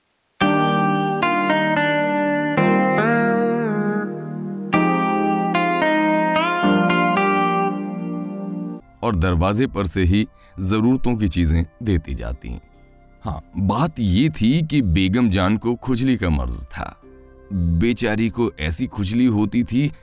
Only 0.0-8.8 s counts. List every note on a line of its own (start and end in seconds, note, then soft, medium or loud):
0.41 2.53 D#3 medium
0.41 2.53 G3 medium
0.41 2.54 A#3 medium
0.41 2.54 D4 medium
0.41 1.22 G4 loud
1.23 1.50 F4 medium
1.50 1.76 D#4 medium
1.77 2.57 D4 medium
2.57 4.69 D#3 medium
2.57 4.70 G3 medium
2.57 4.70 A#3 medium
2.57 2.99 C4 medium
2.57 4.70 F4 medium
2.98 3.70 A#3 medium
3.70 4.02 G#3 medium
4.73 6.59 F3 medium
4.73 6.59 G#3 medium
4.73 6.59 C4 medium
4.73 6.59 D#4 medium
4.73 5.54 G4 loud
5.55 5.80 F4 medium
5.82 6.37 D#4 medium
6.36 6.89 F4 medium
6.62 8.75 F3 medium
6.62 8.75 G3 medium
6.62 8.75 A#3 medium
6.62 8.75 D4 medium
6.90 7.17 F4 medium
7.17 7.67 G4 medium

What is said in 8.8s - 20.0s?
और दरवाजे पर से ही जरूरतों की चीज़ें देती जाती। हाँ बात ये थी कि बेगम जान को खुजली का मर्ज था। बेचारी को ऐसी खुजली होती थी